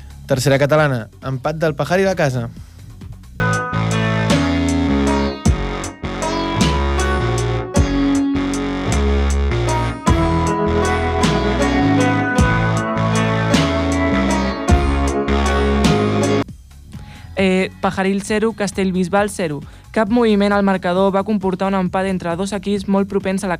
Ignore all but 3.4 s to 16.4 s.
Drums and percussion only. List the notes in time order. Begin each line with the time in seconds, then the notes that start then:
3.53 closed hi-hat
3.91 closed hi-hat
4.30 snare, closed hi-hat
4.69 closed hi-hat
5.07 closed hi-hat
5.45 kick, closed hi-hat
5.84 closed hi-hat
6.22 closed hi-hat
6.61 snare, closed hi-hat
7.00 closed hi-hat
7.38 closed hi-hat
7.76 kick, closed hi-hat
8.15 closed hi-hat
8.54 closed hi-hat
8.92 closed hi-hat
9.30 closed hi-hat
9.69 closed hi-hat
10.07 kick, closed hi-hat
10.47 closed hi-hat
10.85 closed hi-hat
11.23 snare, closed hi-hat
11.62 closed hi-hat
12.01 closed hi-hat
12.38 kick, closed hi-hat
12.77 closed hi-hat
13.15 closed hi-hat
13.54 snare, closed hi-hat
13.92 closed hi-hat
14.31 closed hi-hat
14.69 kick, closed hi-hat
15.08 closed hi-hat
15.46 closed hi-hat
15.84 snare, closed hi-hat
16.23 closed hi-hat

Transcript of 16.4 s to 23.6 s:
Eh, Pajaril 0, Castellbisbal 0. Cap moviment al marcador va comportar un empat entre dos equips molt propens a la